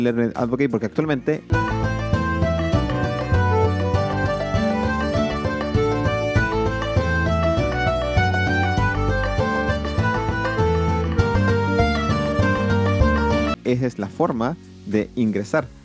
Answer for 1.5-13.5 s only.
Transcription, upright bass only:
X:1
M:4/4
L:1/16
Q:"Swing" 1/4=199
K:Ador
V:1 name="Upright bass" clef=bass
A,,, z A,,,6 E,,8 | B,,, z B,,,6 F,,8 | G,,, z G,,,6 D,,8 | D,, z D,,6 A,,,8 |
A,,, z A,,,6 E,,8 | B,,, z B,,,6 F,,8 | G,,, z G,,,6 D,,8 | A,,, z A,,,6 E,,8 |
[K:Gdor] G,,2 G,,6 D,,8 | G,,2 G,,6 D,,8 |]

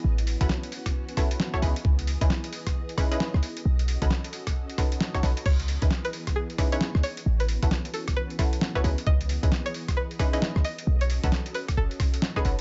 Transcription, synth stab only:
X:1
M:4/4
L:1/16
Q:"Swing 16ths" 1/4=133
K:C#m
V:1 name="Synth stab"
z3 [CEFAB] z6 [CEFAB]3 [CEFAc] [CDEGB] z | z3 [CDEGB] z6 [CDEGB] [CDEGB]3 z2 | z3 [CDFAB] z6 [CDFAB]3 [CDFAc] [CDFAB] z | z3 [CDEGB] z6 [CDEGB] [CDEGB]4- [CDEGB] |
z3 [CEFAB] z6 [CEFAB]3 [CEFAc] [CDEGB] z | z3 [CDEGB] z6 [CDEGB] [CDEGB]3 z2 | z3 [CDFAB] z8 z [CDFAB] [CDFAB] z |]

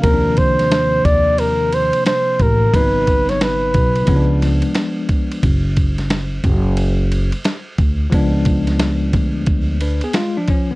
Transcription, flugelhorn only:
X:1
M:4/4
L:1/16
Q:"Swing 16ths" 1/4=89
K:C#m
V:1 name="Flugelhorn"
^A2 ^B4 =d2 A2 B2 B2 A2 | B3 c B6 z6 | z16 | z16 |]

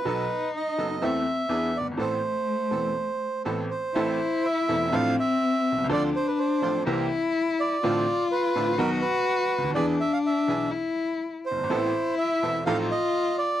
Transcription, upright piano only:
X:1
M:4/4
L:1/16
Q:1/4=124
K:Am
V:1 name="Upright piano" clef=bass
[B,,,B,,^F,B,^DA]2 z4 [^F,,,^F,,F,B,DA]2 [E,,E,A,CA]2 z2 [E,,E,B,=D^G]2 z/2 F,,,/2 =G,,,/2 ^G,,,/2 | [A,,,A,,E,B,CA]2 z4 [E,,,E,,E,B,CA]2 z4 [A,,,A,,E,B,CA]2 z2 | [A,,,A,,E,A,CA]2 z4 [E,,,E,,E,A,CA]2 [A,,,A,,F,CDA]2 z4 z/2 B,,,/2 C,,/2 ^C,,/2 | [D,,D,F,CDA]2 z4 [A,,,A,,F,CDA]2 [C,,C,E,_B,CG]2 z6 |
[A,,,A,,D,A,CF]2 z4 [A,,,A,,D,A,CF]2 [B,,,B,,^D,^F,B,^F]2 z4 z/2 ^C,,/2 =D,,/2 ^D,,/2 | [E,,E,B,D^G]2 z4 [B,,,B,,E,B,DG]2 z6 z/2 ^F,,,/2 =G,,,/2 ^G,,,/2 | [A,,,A,,E,B,CA]2 z4 [E,,,E,,E,B,CA]2 [A,,,A,,F,C_EA]2 z6 |]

